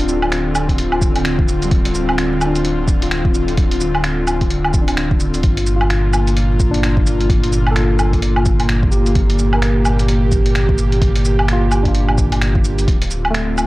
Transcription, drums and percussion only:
0.09 cabasa medium
0.22 low woodblock medium
0.32 finger snap loud
0.32 closed hi-hat medium
0.55 cabasa medium
0.55 low woodblock medium
0.69 kick medium
0.69 closed hi-hat soft
0.78 closed hi-hat medium
0.92 low woodblock medium
1.02 kick loud
1.02 cabasa medium
1.16 closed hi-hat medium
1.16 low woodblock soft
1.25 finger snap loud
1.25 closed hi-hat medium
1.39 kick loud
1.48 cabasa medium
1.62 closed hi-hat soft
1.62 cabasa soft
1.71 kick loud
1.71 closed hi-hat medium
1.85 closed hi-hat medium
1.95 cabasa medium
2.09 low woodblock medium
2.18 finger snap loud
2.18 closed hi-hat medium
2.41 cabasa medium
2.41 low woodblock medium
2.56 closed hi-hat soft
2.56 cabasa soft
2.65 closed hi-hat medium
2.88 kick loud
2.88 cabasa medium
3.02 closed hi-hat medium
3.11 finger snap loud
3.11 closed hi-hat medium
3.25 kick loud
3.34 cabasa medium
3.48 closed hi-hat soft
3.57 kick loud
3.57 closed hi-hat medium
3.71 closed hi-hat medium
3.81 cabasa medium
3.95 low woodblock medium
4.04 finger snap loud
4.04 closed hi-hat medium
4.27 cabasa medium
4.27 low woodblock medium
4.41 kick medium
4.41 closed hi-hat soft
4.50 closed hi-hat medium
4.65 low woodblock medium
4.74 kick loud
4.74 cabasa medium
4.88 closed hi-hat medium
4.88 low woodblock soft
4.97 finger snap loud
4.97 closed hi-hat medium
5.11 kick loud
5.20 cabasa medium
5.34 closed hi-hat soft
5.34 cabasa soft
5.43 kick loud
5.43 closed hi-hat medium
5.57 closed hi-hat medium
5.67 cabasa medium
5.81 low woodblock medium
5.90 finger snap loud
5.90 closed hi-hat medium
6.13 cabasa medium
6.13 low woodblock medium
6.27 closed hi-hat soft
6.27 cabasa soft
6.37 closed hi-hat medium
6.60 kick loud
6.60 cabasa medium
6.74 closed hi-hat medium
6.83 finger snap loud
6.83 closed hi-hat medium
6.97 kick loud
7.06 cabasa medium
7.20 closed hi-hat soft
7.30 kick loud
7.30 closed hi-hat medium
7.43 closed hi-hat medium
7.53 cabasa medium
7.67 low woodblock medium
7.76 finger snap loud
7.76 closed hi-hat medium
7.99 cabasa medium
7.99 low woodblock medium
8.13 kick medium
8.13 closed hi-hat soft
8.22 closed hi-hat medium
8.36 low woodblock medium
8.46 kick loud
8.46 cabasa medium
8.60 closed hi-hat medium
8.60 low woodblock soft
8.69 finger snap loud
8.69 closed hi-hat medium
8.83 kick loud
8.92 cabasa medium
9.06 closed hi-hat soft
9.06 cabasa soft
9.15 kick loud
9.15 closed hi-hat medium
9.30 closed hi-hat medium
9.39 cabasa medium
9.53 low woodblock medium
9.62 finger snap loud
9.62 closed hi-hat medium
9.85 cabasa medium
9.85 low woodblock medium
9.99 closed hi-hat soft
9.99 cabasa soft
10.08 closed hi-hat medium
10.32 kick loud
10.32 cabasa medium
10.46 closed hi-hat medium
10.55 finger snap loud
10.55 closed hi-hat medium
10.69 kick loud
10.78 cabasa medium
10.92 closed hi-hat soft
11.02 kick loud
11.02 closed hi-hat medium
11.15 closed hi-hat medium
11.25 cabasa medium
11.39 low woodblock medium
11.48 finger snap loud
11.48 closed hi-hat medium
11.72 cabasa medium
11.72 low woodblock medium
11.85 kick medium
11.85 closed hi-hat soft
11.95 closed hi-hat medium
12.09 low woodblock medium
12.18 kick loud
12.18 cabasa medium
12.32 closed hi-hat medium
12.32 low woodblock soft
12.41 finger snap loud
12.41 closed hi-hat medium
12.55 kick loud
12.64 cabasa medium
12.78 closed hi-hat soft
12.78 cabasa soft
12.88 kick loud
12.88 closed hi-hat medium
13.02 closed hi-hat medium
13.11 cabasa medium
13.25 low woodblock medium
13.34 finger snap loud
13.34 closed hi-hat medium
13.58 cabasa medium
13.58 low woodblock medium

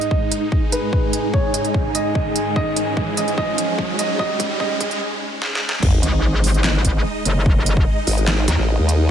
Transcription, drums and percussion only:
0.01 closed hi-hat soft
0.11 kick medium
0.32 closed hi-hat medium
0.52 kick medium
0.72 closed hi-hat medium
0.93 kick loud
1.13 closed hi-hat medium
1.34 kick medium
1.54 closed hi-hat medium
1.65 closed hi-hat soft
1.74 kick loud
1.95 closed hi-hat medium
2.15 kick loud
2.36 closed hi-hat medium
2.56 kick loud
2.76 closed hi-hat medium
2.97 kick loud
3.17 closed hi-hat medium
3.28 closed hi-hat soft
3.38 kick loud
3.58 closed hi-hat medium
3.78 kick loud
3.99 closed hi-hat medium
4.19 kick loud
4.40 kick loud
4.40 closed hi-hat medium
4.60 kick loud
4.81 kick loud
4.81 closed hi-hat medium
4.91 closed hi-hat soft
5.42 snare medium
5.55 snare medium
5.69 snare loud
5.83 kick loud
5.83 crash loud
6.03 closed hi-hat medium
6.44 open hi-hat medium
6.54 closed hi-hat soft
6.64 snare loud
6.64 clap medium
6.85 kick medium
6.85 closed hi-hat medium
7.25 closed hi-hat medium
7.46 kick loud
7.66 closed hi-hat medium
7.77 kick loud
8.07 open hi-hat medium
8.18 closed hi-hat soft
8.28 snare loud
8.28 clap medium
8.48 snare medium
8.48 closed hi-hat medium
8.89 closed hi-hat medium

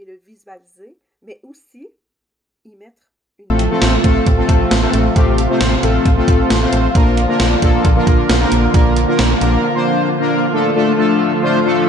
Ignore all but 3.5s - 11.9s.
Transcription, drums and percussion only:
3.59 closed hi-hat medium
3.82 snare loud
3.82 closed hi-hat medium
4.04 kick medium
4.04 closed hi-hat medium
4.26 kick medium
4.26 closed hi-hat medium
4.49 kick medium
4.49 closed hi-hat medium
4.71 snare loud
4.71 closed hi-hat medium
4.94 closed hi-hat medium
5.16 kick loud
5.16 closed hi-hat medium
5.38 closed hi-hat medium
5.61 snare loud
5.61 closed hi-hat medium
5.83 closed hi-hat medium
6.06 kick medium
6.06 closed hi-hat medium
6.28 kick medium
6.28 closed hi-hat medium
6.50 snare loud
6.50 closed hi-hat medium
6.73 closed hi-hat medium
6.95 kick loud
6.95 closed hi-hat medium
7.17 closed hi-hat medium
7.40 snare loud
7.40 closed hi-hat medium
7.62 kick medium
7.62 closed hi-hat medium
7.85 kick medium
7.85 closed hi-hat medium
8.07 kick loud
8.07 closed hi-hat medium
8.29 snare loud
8.29 closed hi-hat medium
8.52 closed hi-hat medium
8.74 kick loud
8.74 closed hi-hat medium
8.96 closed hi-hat medium
9.19 snare loud
9.19 closed hi-hat medium
9.41 closed hi-hat medium

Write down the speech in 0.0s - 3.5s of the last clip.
le visualiser, mais aussi y mettre une